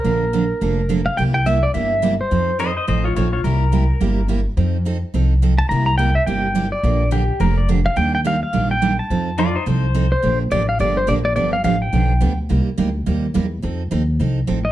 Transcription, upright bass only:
X:1
M:4/4
L:1/8
Q:"Swing" 1/4=212
K:Bb
V:1 name="Upright bass" clef=bass
B,,,4 F,,,4 | C,,4 G,,,4 | F,,4 A,,,2 B,,,2 | C,,4 G,,,4 |
F,,4 C,,4 | C,,4 G,,,4 | B,,,4 F,,,4 | E,,4 B,,,4 |
F,,4 C,,4 | B,,,2 A,,,2 G,,,2 B,,,2 | G,,,2 A,,,2 =B,,,2 D,,2 | C,, z D,,2 E,,2 =E,,2 |
F,,2 E,,2 C,,2 A,,,2 |]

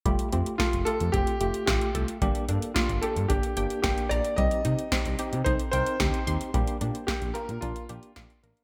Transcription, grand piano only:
X:1
M:4/4
L:1/16
Q:1/4=111
K:Fmix
V:1 name="Grand piano"
z4 F2 A2 G4 G3 z | z4 F2 A2 G4 G2 d2 | e8 c2 c4 z2 | z4 G2 B2 F6 z2 |]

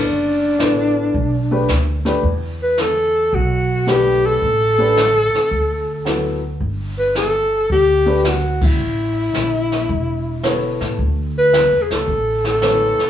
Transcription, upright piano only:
X:1
M:4/4
L:1/8
Q:"Swing" 1/4=110
K:D
V:1 name="Upright piano"
z2 [B,EAd]2 z [A,DGB] z [A,DGB] | z6 [A,DGB]2 | z [A,DGB] z4 [F,B,EA] z | z4 z [A,DGB] z2 |
z6 [B,EAc]2 | z6 [B,EAc]2 |]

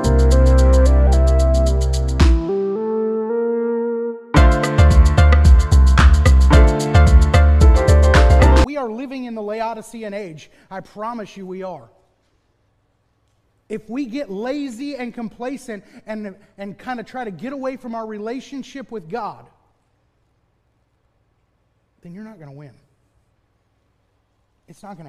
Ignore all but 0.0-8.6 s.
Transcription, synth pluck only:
X:1
M:4/4
L:1/16
Q:"Swing 16ths" 1/4=111
K:Dm
V:1 name="Synth pluck"
z16 | z16 | [cdf] z2 [cdf]3 [cdf]2 z8 | [cdf] z2 [cdf]3 [cdf]2 z8 |]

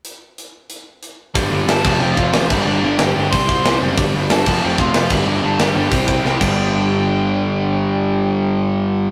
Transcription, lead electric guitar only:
X:1
M:4/4
L:1/8
Q:1/4=184
K:Flyd
V:1 name="Lead electric guitar"
z8 | z2 [Aa]2 [Gg] [Ff]2 [Ee] | [Dd] [Dd] [Gg] [Gg] [cc']3 z | z2 [Aa]2 [Gg] [Ff]2 [Ee] |
[Dd] [Aa] [Gg] [Gg]4 g- | g8- | g8 |]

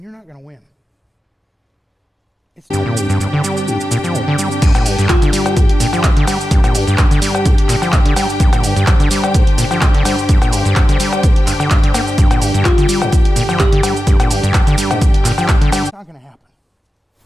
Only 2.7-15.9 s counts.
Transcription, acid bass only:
X:1
M:4/4
L:1/16
Q:"Swing 16ths" 1/4=127
K:Cdor
V:1 name="Acid bass" clef=bass
G,, B,, G,, G,, G,, D, G,2 G,, z B,, F, G,, D, G, z | G,, B,, G,, G,, z D, G,2 G,, z B,, F, G,, D, G, z | G,, B,, G,, G,, G,, D, G,2 G,, z B,, F, G,, D, G, z | G,, B,, G,, G,, G,, D, G,2 G,, z B,, F, G,, D, G, z |
G,, B,, G,, G,, z D, G,2 G,, z G,, D, G,, D, B, z | G,, B,, G,, G,, z D, G, G,, z2 B,, F, G,, D, G, z | G,, B,, G,, G,, z D, G, G,, z2 B,, F, G,, D, G, z |]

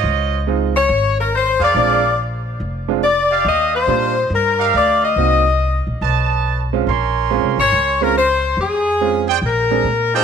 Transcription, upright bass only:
X:1
M:4/4
L:1/8
Q:"Swing" 1/4=140
K:Bbm
V:1 name="Upright bass" clef=bass
D,,4 A,,,3 F,, | B,,,4 F,,,4 | E,,2 B,,2 =G,,2 =D,,2 | C,,3 B,,, =B,,,4 |
B,,,2- (3B,,, C,, A,,, D,,4 | F,,4 B,,,2 B,,2 |]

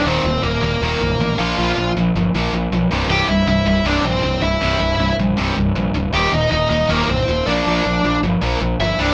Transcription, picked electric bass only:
X:1
M:4/4
L:1/8
Q:1/4=158
K:Bblyd
V:1 name="Picked electric bass" clef=bass
_E,,, E,,, E,,, E,,, E,,, C,,, A,,, B,,, | B,,, B,,, B,,, G,,, B,,, B,,, =B,,, C,,, | C,,, C,,, C,,, C,,, C,,, B,,, C,,, C,,, | C,,, C,,, C,,, B,,, C,,, C,,, B,,, D,,, |
_E,,, E,,, E,,, E,,, E,,, C,,, E,,, B,,, | B,,, B,,, B,,, G,,, B,,, B,,, G,,, C,,, |]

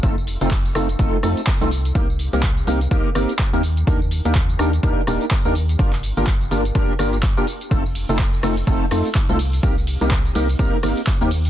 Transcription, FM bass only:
X:1
M:4/4
L:1/16
Q:"Swing 16ths" 1/4=125
K:Cdor
V:1 name="FM bass" clef=bass
F,,,3 F,,,3 F,,,2 F,,, z F,, z2 C,,3 | C,,3 C,,3 C,,2 C,, z G,,, z2 E,,3 | E,,3 E,,3 E,,2 E,, z E,,, z2 E,,3 | G,,,3 G,,,3 G,,,2 G,,, z G,,,3 F,,, z2 |
F,,,3 F,,,3 F,,,2 F,,, z F,, z2 C,,3 | C,,3 C,,3 C,,2 C,, z G,,, z2 E,,3 |]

